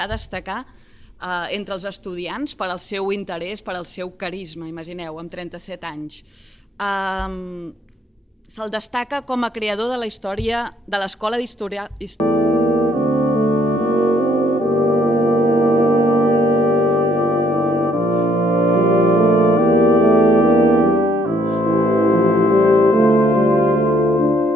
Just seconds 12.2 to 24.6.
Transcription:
12.20 12.92 E2 soft
12.20 12.52 A3 medium
12.20 12.64 E4 soft
12.20 12.94 G4 soft
12.20 12.89 D5 medium
12.50 12.92 A#3 medium
12.92 13.79 D2 soft
12.92 13.37 C4 medium
12.92 13.79 D4 soft
12.92 14.60 F#4 soft
12.92 14.57 D5 soft
13.36 13.77 A3 medium
13.77 14.61 F#1 soft
13.77 14.21 A#3 medium
13.77 14.60 F#4 soft
14.19 14.60 C4 medium
14.60 17.90 G1 soft
14.60 17.89 A#3 medium
14.60 17.89 G4 medium
14.60 15.04 G4 soft
14.60 17.89 D5 soft
15.02 15.46 F4 soft
15.44 15.88 E4 medium
15.86 16.29 D4 medium
16.28 17.13 G4 medium
17.11 17.53 F4 medium
17.52 17.92 E4 medium
17.93 19.60 A#1 medium
17.93 18.34 D4 soft
17.93 19.60 F4 medium
17.93 21.09 D5 medium
18.34 18.77 F3 medium
18.34 18.77 D4 medium
18.76 19.18 G3 medium
18.76 19.32 F4 medium
19.17 19.58 A3 medium
19.58 21.08 E2 medium
19.58 20.00 A#3 medium
19.58 21.27 G4 medium
19.58 20.43 G4 medium
20.00 20.41 A3 medium
20.42 20.83 A#3 medium
20.42 21.25 D4 medium
20.83 21.25 G3 medium
21.25 22.89 A1 medium
21.25 21.69 E4 soft
21.25 22.94 E4 medium
21.25 24.55 C5 medium
21.67 22.06 E3 medium
21.67 22.95 G4 medium
22.09 22.50 F3 medium
22.51 22.92 G3 medium
22.92 24.31 D2 soft
22.92 23.34 A3 medium
22.92 24.34 F4 medium
22.92 23.77 F4 soft
23.35 23.78 G3 medium
23.77 24.19 A3 medium
23.77 24.55 F4 medium
24.19 24.55 D4 medium

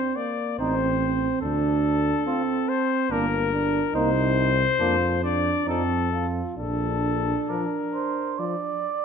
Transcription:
0.00 0.18 C4 medium
0.00 0.17 C5 medium
0.16 0.61 A#3 soft
0.16 0.58 D5 medium
0.59 1.29 A1 medium
0.59 0.75 C4 soft
0.59 1.43 C4 medium
0.59 0.75 D#4 soft
0.59 1.41 C5 medium
1.41 2.13 D2 medium
1.41 2.25 D4 medium
1.41 2.70 A4 medium
2.26 3.12 C4 medium
2.26 2.43 C4 soft
2.26 2.42 F4 soft
2.69 3.13 C5 medium
3.10 3.81 G1 medium
3.10 3.52 A#3 medium
3.10 3.27 A#3 soft
3.10 3.26 D4 soft
3.10 3.96 A#4 medium
3.53 3.82 D4 medium
3.94 4.66 C2 medium
3.94 4.11 A#3 medium
3.94 4.10 D#4 soft
3.94 4.51 D#4 medium
3.94 5.21 C5 medium
4.79 5.53 F2 medium
4.79 4.96 A#3 soft
4.79 4.95 D4 soft
4.79 5.21 F4 medium
5.24 5.67 D4 medium
5.24 5.67 D5 medium
5.66 6.42 F2 medium
5.66 5.82 F3 soft
5.66 6.11 C4 soft
5.66 5.83 D#4 soft
5.66 6.27 A4 medium
6.12 6.57 F4 soft
6.57 7.34 A#1 medium
6.57 8.80 D4 medium
6.57 7.51 A4 medium
7.48 7.65 F3 soft
7.48 7.64 D4 soft
7.48 8.40 A#4 medium
7.94 8.40 C5 medium
8.39 8.55 F3 soft
8.39 9.04 D5 medium

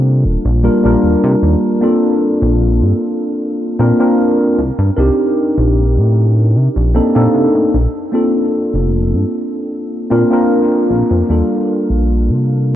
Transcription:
0.00 0.26 C3 medium
0.00 0.59 G3 medium
0.00 0.60 A#3 medium
0.00 0.60 D4 medium
0.00 0.60 F4 medium
0.00 0.61 A4 medium
0.25 0.37 D#1 medium
0.45 0.69 A#1 loud
0.63 0.79 G3 medium
0.63 0.79 A#3 medium
0.63 0.80 D4 medium
0.63 0.80 F4 medium
0.63 0.80 A#4 medium
0.83 0.96 A#1 loud
0.83 1.77 G3 medium
0.83 1.77 A#3 medium
0.83 1.78 D4 medium
0.83 1.78 F4 medium
0.83 1.79 A#4 medium
1.03 1.16 D#1 medium
1.24 1.36 C3 medium
1.43 1.55 D#2 loud
1.81 3.75 A#3 medium
1.81 3.76 C4 medium
1.81 3.76 D4 medium
1.81 3.76 F4 medium
1.81 3.77 A4 medium
2.42 2.83 A#1 loud
2.81 2.93 G2 medium
3.79 3.92 A#2 medium
3.79 3.95 A#3 medium
3.79 3.95 C4 medium
3.79 3.95 D4 medium
3.79 3.96 F4 medium
3.79 3.96 A#4 medium
3.99 4.56 A#3 medium
3.99 4.56 C4 medium
3.99 4.56 D4 medium
3.99 4.56 F4 medium
3.99 4.57 A#4 medium
4.58 4.71 C2 loud
4.79 4.91 G2 loud
4.97 5.11 C2 medium
4.97 6.91 C4 medium
4.97 6.92 D4 medium
4.97 6.92 D#4 medium
4.97 6.92 G4 medium
4.97 6.91 A#4 medium
5.58 5.99 A#1 loud
5.97 6.57 A2 medium
6.56 6.68 C3 loud
6.76 7.00 A#1 loud
6.94 7.11 A#3 medium
6.94 7.11 C4 medium
6.94 7.11 D4 medium
6.94 7.11 D#4 medium
6.94 7.11 A4 medium
7.15 7.28 A#2 loud
7.15 7.72 A#3 medium
7.15 7.72 C4 medium
7.15 7.72 D4 medium
7.15 7.72 D#4 medium
7.15 7.72 A4 medium
7.35 7.47 C3 medium
7.55 7.67 A2 medium
7.74 7.87 A#1 loud
8.12 10.07 A#3 medium
8.12 10.07 C4 medium
8.12 10.07 D4 medium
8.12 10.08 F4 medium
8.12 10.08 A4 medium
8.74 9.15 F1 loud
9.13 9.25 G2 medium
10.10 10.24 A#2 medium
10.10 10.26 A#3 medium
10.10 10.27 C4 medium
10.10 10.27 D4 medium
10.10 10.27 F4 medium
10.10 10.27 A#4 medium
10.30 11.24 A#3 medium
10.30 11.25 C4 medium
10.30 11.25 D4 medium
10.30 11.26 F4 medium
10.30 11.26 A#4 medium
10.90 11.03 A#1 loud
11.11 11.22 F2 loud
11.28 11.42 D#2 medium
11.28 12.75 G3 medium
11.28 12.75 A#3 medium
11.28 12.75 D4 medium
11.28 12.75 F4 medium
11.28 12.75 A4 medium
11.90 12.31 A#1 loud
12.29 12.75 C3 medium

